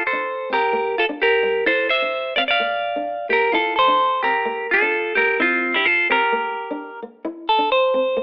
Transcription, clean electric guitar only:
0.07 0.48 A4 medium
0.07 0.52 C5 medium
0.53 0.94 G4 medium
0.53 0.99 A#4 medium
0.98 1.04 F4 medium
0.98 1.05 A4 medium
1.22 1.64 G4 medium
1.22 1.64 A#4 medium
1.66 1.88 A4 medium
1.66 1.88 C5 loud
1.89 2.33 C5 medium
1.89 2.33 E5 medium
2.36 2.41 D5 medium
2.36 2.43 F5 loud
2.48 3.25 D5 medium
2.48 3.27 F5 medium
3.30 3.51 G4 medium
3.30 3.54 A#4 medium
3.52 3.74 F4 medium
3.52 3.75 A4 medium
3.76 4.19 A4 medium
3.76 4.21 C5 medium
4.23 4.66 G4 medium
4.23 4.71 A#4 loud
4.71 5.14 F4 medium
4.71 5.17 A4 medium
5.15 5.37 G4 medium
5.15 5.38 A#4 medium
5.40 5.72 C4 medium
5.40 5.73 F4 medium
5.74 5.85 E4 medium
5.74 5.86 G4 medium
5.85 6.07 F4 medium
5.85 6.10 A4 medium
6.11 6.98 G4 medium
6.11 6.99 A#4 medium
7.49 7.71 A4 medium
7.72 8.22 C5 medium

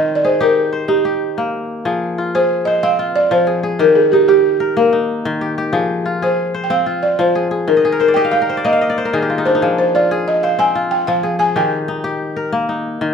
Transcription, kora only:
0.00 1.91 D#3 medium
0.00 1.24 C4 medium
0.00 0.47 F4 medium
0.24 1.11 G#4 medium
0.40 0.88 D#4 medium
0.40 1.04 G4 medium
0.73 1.91 C5 medium
0.88 2.51 D#4 medium
1.05 1.91 G4 medium
1.38 3.31 A#3 medium
1.85 3.30 F3 medium
1.85 2.34 G#4 medium
2.18 2.99 F4 medium
2.35 3.46 G#4 medium
2.67 3.86 C5 medium
2.83 4.63 C4 medium
2.99 4.50 F4 medium
3.31 3.85 F3 medium
3.47 3.63 G#4 medium
3.63 4.34 G#4 medium
3.79 5.24 D#3 medium
3.79 4.28 G4 medium
4.13 4.92 D#4 medium
4.28 5.41 G4 medium
4.60 5.87 A#4 medium
4.77 6.70 A#3 medium
4.93 6.55 D#4 medium
5.25 5.78 D#3 medium
5.41 5.57 G4 medium
5.58 6.28 G4 medium
5.73 7.18 F3 medium
5.73 6.22 G#4 medium
6.06 6.86 F4 medium
6.22 7.35 G#4 medium
6.54 7.73 C5 medium
6.70 8.50 C4 medium
6.86 8.38 F4 medium
7.19 7.72 F3 medium
7.35 7.51 G#4 medium
7.51 7.84 G#4 medium
7.68 9.12 D#3 medium
7.77 8.14 D#5 medium
7.85 8.22 G#4 medium
7.92 8.41 A#4 medium
8.00 8.49 C5 medium
8.08 8.57 D5 medium
8.16 9.20 G4 medium
8.16 8.63 D#5 medium
8.25 8.72 F5 medium
8.33 9.20 G5 medium
8.42 9.05 A#4 medium
8.49 8.97 C5 medium
8.57 8.87 D5 medium
8.64 10.58 A#3 medium
8.64 8.81 D#5 medium
8.73 9.73 F5 medium
8.81 9.52 D#5 medium
8.90 9.19 D5 medium
8.98 10.17 C5 medium
9.05 10.32 A#4 medium
9.13 9.67 D#3 medium
9.13 9.62 G#4 medium
9.22 9.68 G4 medium
9.30 9.95 F4 medium
9.38 9.54 D#4 medium
9.46 11.14 D4 medium
9.55 11.17 D#4 medium
9.62 11.07 F3 medium
9.62 10.11 G#4 medium
9.95 10.75 F4 medium
10.11 11.23 G#4 medium
10.44 11.62 C5 medium
10.59 12.39 C4 medium
10.75 12.27 F4 medium
11.08 11.61 F3 medium
11.23 11.39 G#4 medium
11.39 12.10 G#4 medium
11.56 13.00 D#3 medium
11.56 12.04 G4 medium
11.88 12.69 D#4 medium
12.04 13.14 G4 medium
12.36 13.14 A#4 medium
12.52 13.14 A#3 medium
12.69 13.14 D#4 medium
13.01 13.14 D#3 medium

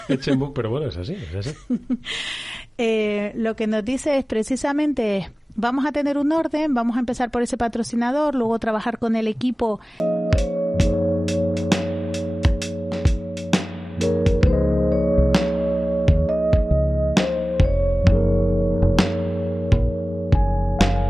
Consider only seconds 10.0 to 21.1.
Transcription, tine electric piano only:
10.00 10.75 F3 soft
10.00 10.78 A#3 soft
10.00 10.79 D#4 soft
10.00 10.80 G#4 soft
10.00 10.81 C#5 soft
10.74 13.91 F#2 medium
10.74 13.92 F3 soft
10.79 13.93 A#3 medium
10.79 13.95 D#4 medium
10.85 13.96 G#4 medium
10.85 10.91 C5 medium
10.94 14.01 C#5 medium
13.97 14.42 F#2 soft
13.97 14.41 F3 soft
13.97 14.43 A#3 medium
13.97 14.44 D#4 soft
14.01 14.45 G#4 medium
14.01 14.46 C#5 medium
14.40 18.01 C#2 medium
14.40 18.02 F3 medium
14.45 18.03 A#3 medium
14.45 18.05 D#4 medium
14.50 18.06 G#4 medium
14.50 18.07 D#5 medium
18.01 21.09 F#2 medium
18.01 21.09 F3 medium
18.06 18.15 A3 soft
18.06 21.09 D#4 medium
18.12 21.09 A#3 medium
18.12 21.09 G#4 medium
18.12 21.09 A#4 medium
20.35 20.77 G#5 medium
20.79 21.09 F5 medium

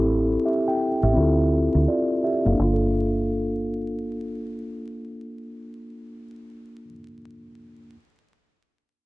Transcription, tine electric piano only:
0.00 0.63 C4 medium
0.00 0.61 E4 medium
0.00 0.45 G4 medium
0.00 0.47 A4 medium
0.46 0.67 G4 medium
0.46 0.66 E5 medium
0.68 1.01 G5 medium
1.04 1.37 G4 medium
1.04 1.37 E5 medium
1.13 2.16 C4 medium
1.13 1.87 E4 medium
1.18 1.88 F4 medium
1.18 1.89 A4 medium
1.88 2.22 F4 medium
1.88 2.21 D5 medium
2.24 2.45 G4 medium
2.24 2.45 E5 medium
2.45 6.84 A#3 medium
2.45 2.72 A4 soft
2.45 2.80 F5 medium
2.55 6.88 D4 medium
2.64 6.93 F4 medium
2.74 6.98 A4 medium

